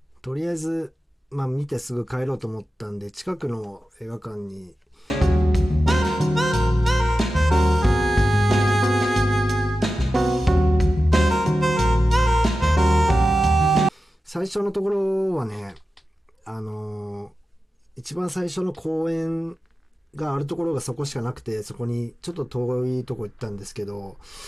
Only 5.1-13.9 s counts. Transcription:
Already playing: C#4 D4
5.10 G#3
5.21 D#2 G3 C#4 F#4, kick, closed hi-hat
5.55 kick, closed hi-hat
5.71 D#2
5.86 G3 C#4 F#4 C5, snare, closed hi-hat
6.03 A#4, snare, closed hi-hat
6.19 D#3 G3 C#4 F#4, closed hi-hat
6.36 C5
6.52 A#1 A#4, closed hi-hat
6.86 C5, closed hi-hat
7.01 A#4
7.19 snare, closed hi-hat
7.35 D#2 C5
7.50 G3 C#4 F#4 A#4, open hi-hat
7.83 G#1 B3 C4 F#4 G#4, kick, closed hi-hat
8.01 muted fingered electric bass stroke
8.17 G#1, kick, closed hi-hat
8.33 G#2
8.50 B3 C4 F#4, snare, closed hi-hat
8.67 closed hi-hat
8.82 B3 C4 F#4, closed hi-hat
9.00 snare, closed hi-hat
9.16 G#1, closed hi-hat
9.49 closed hi-hat
9.82 snare, closed hi-hat
9.98 C2, snare
10.14 B3 C4 F#4, open hi-hat
10.47 D#2 G3 C#4 F#4, kick, closed hi-hat
10.80 kick, closed hi-hat
10.97 D#2
11.13 G3 C#4 F#4 C5, snare, closed hi-hat
11.29 A#4, closed hi-hat
11.45 D#3 G3 C#4 F#4, closed hi-hat
11.62 C5
11.78 A#1 A#4, closed hi-hat
12.11 C5, closed hi-hat
12.27 A#4
12.44 snare, closed hi-hat
12.62 D#2 C5, snare
12.76 G3 C#4 F#4 A#4, open hi-hat
13.09 A#1 G3 C#4 G4 F#5, kick, closed hi-hat
13.28 muted fingered electric bass stroke
13.43 D#2, closed hi-hat
13.61 D#3
13.74 G3 C#4 F#4, snare, closed hi-hat

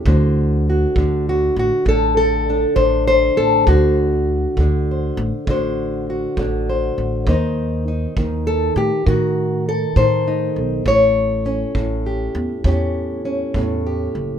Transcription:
0.06 D2 D3 F#4 C5, kick
0.70 F#4
0.96 D2 D3, kick
1.29 F#4
1.56 A1 F#4
1.85 A1 D3 A4, kick
2.17 A4
2.50 D4
2.76 A1 D3 C5, kick
3.08 C5
3.37 A1 A4
3.67 D2 D3 F#4, kick
4.57 D2 D3, kick
4.91 C5
5.17 A1
5.47 A1 D3 F#4 C5, kick
6.10 F#4
6.37 A1 D3, kick
6.70 C5
6.98 A1
7.27 D#2 D#3 D#4 C5, kick
7.88 D#4
8.17 D#2 D#3, kick
8.47 A4
8.76 A2 G4
9.06 A2 D#3 F#4, kick
9.69 A4
9.96 A2 D#3 C5, kick
10.28 D#4
10.56 B1
10.86 A1 A2 C#5, kick
11.46 C#4
11.75 A1 A2, kick
12.06 G4
12.35 E2
12.64 E2 A2 C#4 G4, kick
13.25 C#4
13.54 E2 A2, kick
13.87 G4
14.15 F#1

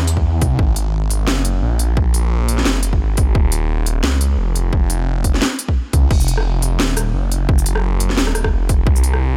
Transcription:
Already playing: E2
0.07 closed hi-hat
0.17 kick
0.42 C2, kick, closed hi-hat
0.59 G#1, kick
0.76 closed hi-hat
1.10 closed hi-hat
1.27 F#1, snare
1.45 closed hi-hat
1.62 A#1
1.79 closed hi-hat
1.97 kick
2.14 closed hi-hat
2.48 closed hi-hat
2.58 snare
2.65 F#1, snare
2.83 closed hi-hat
2.93 kick
3.00 G#1
3.17 kick, closed hi-hat
3.35 D#1, kick
3.52 closed hi-hat
3.86 closed hi-hat
4.04 C#2, snare
4.21 closed hi-hat
4.38 F1
4.56 closed hi-hat
4.73 kick
4.90 closed hi-hat
5.24 kick, closed hi-hat
5.34 snare
5.42 snare
5.59 closed hi-hat
5.68 kick
5.93 C#2, kick, closed hi-hat
6.10 F1, kick, crash
6.20 shaker
6.28 closed hi-hat
6.38 cross-stick
6.62 closed hi-hat
6.80 D#1, snare
6.97 cross-stick, closed hi-hat, shaker
7.14 F#1
7.32 closed hi-hat
7.49 kick
7.58 shaker
7.66 closed hi-hat
7.76 cross-stick
8.00 closed hi-hat
8.10 snare
8.17 D#1, snare
8.27 cross-stick
8.35 cross-stick, closed hi-hat
8.44 kick, cross-stick
8.52 F1
8.69 kick, closed hi-hat
8.87 C2, kick
8.96 shaker
9.04 closed hi-hat
9.14 cross-stick

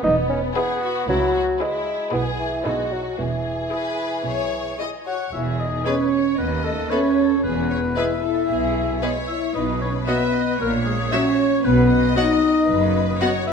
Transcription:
0.03 E1 E2 B3 D#4
0.29 C#4
0.56 B3 E4 G#4 B4
0.82 F#4
1.08 C#2 C#3 F#3 E4
1.35 F#4
1.60 G#3 E4 G#4 B4
2.12 B1 B2 B3 E4 G#4 B4
2.39 E3
2.64 B1 B2 G#3 D#4 F#4 A4 B4
2.92 F#3
3.18 E1 E2 E3 G#4
3.72 E4 G#4 B4
4.25 B1 B2 C#5
4.79 E4 G#4 D#5
5.06 F#4 C#5 F#5
5.33 E1 E2 E4 G#4 E5
5.59 D#4 D#5
5.85 G#3 B3 C#4 G#4 B4 C#5
6.12 C#5
6.38 D#2 B3 B4 D#5
6.63 A3 A4
6.89 A3 B3 C#4 A4 B4 C#5
7.17 A4
7.37 C#4
7.43 E1 E2 B3 G#4 B4
7.70 C#5
7.96 G#3 B3 E4 G#4 B4 E5
8.24 A4
8.49 B1 B2 G#4
9.01 G#3 B3 G#4 B4 C#5
9.28 E4 E5
9.54 B1 B2 D#4 B4 D#5
9.80 C#4 C#5
10.06 F#3 B3 F#4 B4 D#5 E5
10.34 D#5
10.60 A#1 A#2 A#3 A#4 C#5
10.85 G#3 G#4
11.11 F#3 C#4 F#4 C#5 E5
11.64 B1 B2 B3 B4
11.91 D#5
12.16 F#3 B3 D#4 F#4 D#5 F#5
12.69 F#1 F#2 B4
13.21 F#3 B3 F#4 C#5 D#5 F#5
13.47 E4 B4 E5

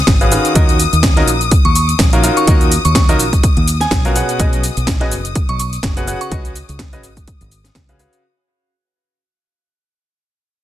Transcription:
Already playing: D#6
0.07 G#1, kick, snare, closed hi-hat, shaker
0.21 C#3 C#4 F#4 G#4 B4 F5, closed hi-hat, shaker
0.32 D#3 C#4 F#4 G#4 B4 F5, open hi-hat, shaker
0.45 closed hi-hat, shaker
0.55 D#2 D#3 C#4 F4 F#4 A#4 D#5, kick, closed hi-hat, shaker
0.69 closed hi-hat, shaker
0.80 open hi-hat, shaker
0.93 D#2, closed hi-hat, shaker
1.03 kick, snare, closed hi-hat, shaker
1.16 D#3 C#4 F4 F#4 A#4 D#5, snare, closed hi-hat
1.27 A#1, open hi-hat, shaker
1.41 closed hi-hat, shaker
1.51 kick, closed hi-hat, shaker
1.65 D#2 C#6, closed hi-hat
1.75 C#6, open hi-hat, shaker
1.89 closed hi-hat, shaker
1.99 A#1, kick, snare, closed hi-hat, shaker
2.13 D#3 C#4 F4 F#4 A#4 F5, closed hi-hat, shaker
2.24 D#3 C#4 F4 F#4 A#4 F5, open hi-hat, shaker
2.37 C#6, closed hi-hat, shaker
2.47 D#2 D#3 C#4 F4 F#4 A#4 D#5, kick, closed hi-hat, shaker
2.61 closed hi-hat, shaker
2.72 open hi-hat, shaker
2.85 D#2 C#6, closed hi-hat, shaker
2.95 C#6, kick, snare, closed hi-hat, shaker
3.09 D#3 C#4 F4 F#4 A#4 D#5, closed hi-hat, shaker
3.19 A#1, open hi-hat, shaker
3.33 kick, closed hi-hat, shaker
3.44 kick, closed hi-hat, shaker
3.57 D#2, closed hi-hat
3.68 open hi-hat, shaker
3.81 G#5, snare, closed hi-hat, shaker
3.91 B1, kick, snare, closed hi-hat, shaker
4.05 B2 C#4 F4 F#4 A#4 F5, closed hi-hat, shaker
4.16 B2 C#4 F#4 G#4 B4 F#5, open hi-hat, shaker
4.29 closed hi-hat, shaker
4.40 B1 B2 C#4 F#4 G#4 B4 D#5, kick, closed hi-hat, shaker
4.53 closed hi-hat, shaker
4.64 open hi-hat, shaker
4.77 B1, closed hi-hat, shaker
4.87 kick, snare, closed hi-hat, shaker
5.00 B2 C#4 F#4 G#4 B4 D#5, snare, closed hi-hat
5.12 F#1, open hi-hat, shaker
5.25 closed hi-hat, shaker
5.35 kick, closed hi-hat, shaker
5.49 B1 C#6, closed hi-hat
5.59 C#6, open hi-hat, shaker
5.73 closed hi-hat, shaker
5.83 F#1, kick, snare, closed hi-hat, shaker
5.97 B2 C#4 F#4 G#4 B4 F#5, closed hi-hat, shaker
6.08 C#3 C#4 F#4 G#4 B4 F#5, open hi-hat, shaker
6.21 C#6, closed hi-hat, shaker
6.32 C#2 C#3 C#4 F#4 G#4 B4 D#5, kick, closed hi-hat, shaker
6.45 closed hi-hat, shaker
6.56 open hi-hat, shaker
6.69 C#2, closed hi-hat, shaker
6.79 kick, snare, closed hi-hat, shaker
6.93 C#3 C#4 F#4 G#4 B4 D#5, closed hi-hat, shaker
7.03 G#1, open hi-hat, shaker
7.17 kick, closed hi-hat, shaker
7.28 kick, closed hi-hat, shaker
7.41 G#1, closed hi-hat, shaker
7.51 open hi-hat, shaker
7.64 snare, closed hi-hat, shaker
7.75 C#2, kick, snare, closed hi-hat, shaker
7.89 C#3 C#4 F#4 G#4 B4 F5, closed hi-hat, shaker
7.99 C#3 C#4 F#4 G#4 B4 F5, open hi-hat, shaker
8.13 closed hi-hat, shaker

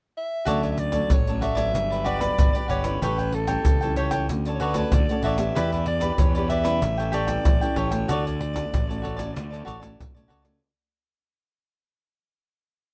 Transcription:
0.17 E5
0.45 D2 D3 F#3 A3 C#4 F#4 A4 C#5 D5, pandeiro, shaker, surdo
0.62 A4 C#5 D5, pandeiro, shaker, surdo
0.72 E5
0.77 D5, muted cavaquinho stroke, pandeiro, shaker
0.92 F#3 A3 C#4 A4 C#5 D5, pandeiro, shaker, surdo
1.10 A1 A2 C#5, pandeiro, shaker, surdo
1.27 F#3 A3 C#4 A4 C#5 D5, pandeiro, shaker
1.41 F#4 A4 C#5 D5 E5, pandeiro, shaker
1.55 F#3 B3 D4 A4 C#5 D5, pandeiro, shaker, surdo
1.74 G1 G2, muted cavaquinho stroke, pandeiro, shaker, surdo
1.90 G4 B4 D5, pandeiro, shaker
2.04 F#4 G4 B4 D5, pandeiro, shaker, surdo
2.19 F#3 B3 D4 G4 B4 D5, pandeiro, shaker, surdo
2.38 G1 D3, pandeiro, shaker, surdo
2.53 F#3 B3 D4 G4 B4 D5, pandeiro, shaker
2.68 G1 F#4 G4 B4 C#5 D5, pandeiro, shaker
2.83 G3 C#4 E4 G4 B4 D5, pandeiro, shaker
3.02 A1 A2 G4 A4 B4 C#5 G5, pandeiro, shaker, surdo
3.18 A4 C#5 G5, pandeiro, shaker, surdo
3.32 A4, muted cavaquinho stroke, pandeiro
3.48 G3 C#4 E4 A4 C#5 G5, pandeiro, shaker, surdo
3.65 C#2 E3, pandeiro, shaker, surdo
3.81 G3 C#4 E4 A4 C#5 G5, pandeiro, shaker
3.96 G4 A4 C#5 G5, pandeiro, shaker
4.11 A4 C#5 G5, pandeiro, shaker, surdo
4.29 D2 D3 A3 C#4 F#4, muted cavaquinho stroke, pandeiro, shaker, surdo
4.45 A4 C#5 D5, pandeiro, shaker
4.55 C#5
4.60 F#4 A4 B4 C#5 D5, pandeiro
4.74 A3 C#4 F#4 C#5 D5, pandeiro, shaker, surdo
4.78 A4
4.92 D2 A2 D5, pandeiro, shaker, surdo
5.09 A3 C#4 F#4 A4 C#5 D5, pandeiro, shaker
5.23 A1 F#4 A4 C#5 D5 E5, pandeiro
5.37 B3 D4 G4 A4 C#5 D5, pandeiro, shaker
5.55 E2 E3 E4 G4 B4 D5, pandeiro, shaker, surdo
5.72 G4 B4 D5, pandeiro, shaker, surdo
5.86 D5, muted cavaquinho stroke, pandeiro
6.00 B3 D4 G4 B4 D5, pandeiro, shaker, surdo
6.18 E2 B2 C#5, pandeiro, shaker, surdo
6.35 B3 D4 G4 B4 D5, pandeiro, shaker
6.48 E4 G4 B4 D5 E5, pandeiro, shaker
6.64 G3 C#4 E4 G4 B4 D5, pandeiro, shaker, surdo
6.81 A1 A2, muted cavaquinho stroke, pandeiro, shaker, surdo
6.97 A4 C#5 G5, pandeiro, shaker
7.12 G4 A4 C#5 D5 G5, pandeiro, shaker
7.27 G3 C#4 E4 A4 G5, pandeiro, shaker, surdo
7.45 A1 E3, pandeiro, shaker, surdo
7.61 G3 C#4 E4 A4 C#5 G5, pandeiro, shaker
7.76 A1 G4 A4 C#5 G5, pandeiro
7.91 A3 F#4 A4 C#5 G5, pandeiro, shaker
8.08 D2 D3 F#4 A4 C#5 D5, pandeiro, shaker, surdo
8.25 C#5 D5, pandeiro, shaker, surdo
8.40 muted cavaquinho stroke, pandeiro
8.53 A3 C#4 F#4 A4 D5, pandeiro, shaker, surdo
8.71 A1 A2, pandeiro, shaker, surdo
8.87 A3 C#4 F#4 A4 C#5 D5, pandeiro, shaker
9.02 F#4 A4 C#5 D5, pandeiro
9.17 A3 C#4 F#4 A4 C#5 D5, pandeiro, shaker, surdo
9.34 D2 D3 A3 F#4, muted cavaquinho stroke, pandeiro, shaker, surdo
9.50 A4 C#5 D5, pandeiro, shaker
9.65 A1 F#4 A4 C#5 D5, pandeiro, shaker, surdo
9.80 A3 C#4 F#4 A4 C#5 D5, pandeiro, shaker, surdo
9.99 B1 A2, pandeiro, shaker, surdo
10.14 A3 C#4 F#4 A4 C#5 D5, pandeiro, shaker
10.28 C#2 F#4 A4 C#5 D5, pandeiro
10.42 A3 A4 C#5 D5, pandeiro, shaker
10.46 C#4 F#4

